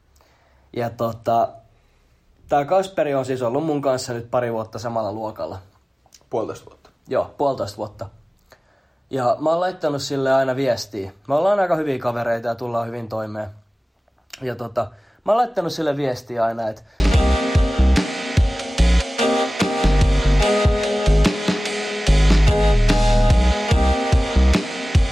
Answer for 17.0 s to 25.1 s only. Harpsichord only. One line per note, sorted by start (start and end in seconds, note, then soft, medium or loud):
17.00 17.10 D#4 medium
17.00 17.11 G#4 medium
17.11 19.14 A#3 medium
17.11 19.15 C4 medium
17.16 19.16 D#4 medium
17.16 19.18 G4 medium
19.19 19.40 A#3 medium
19.19 19.40 C4 medium
19.19 19.41 D#4 medium
19.23 19.42 G4 medium
19.59 20.38 A#3 medium
19.59 20.38 C4 medium
19.59 20.39 D#4 medium
19.64 20.40 G4 medium
20.40 22.42 G#3 medium
20.40 22.44 B3 medium
20.45 22.45 D#4 medium
20.45 22.46 G#4 medium
22.47 22.68 G#3 medium
22.47 22.69 B3 medium
22.47 22.70 D#4 medium
22.47 22.70 G#4 medium
22.88 23.67 G#3 medium
22.88 23.67 B3 medium
22.88 23.68 D#4 medium
22.88 23.69 G#4 medium
23.69 25.11 A#3 medium
23.69 25.11 C4 medium
23.74 25.11 D#4 medium
23.74 25.11 G4 medium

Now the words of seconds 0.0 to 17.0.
Ja tota, tämä Kasperi on siis ollut mun kanssa nyt pari vuotta samalla luokalla. Puolitoista vuotta. Joo, puolitoista vuotta. Ja mä oon laittanut sille aina viestiä. Me ollaan aika hyviä kavereita ja tullaan hyvin toimeen. Ja tota, mä oon laittanut sille viestiä aina, että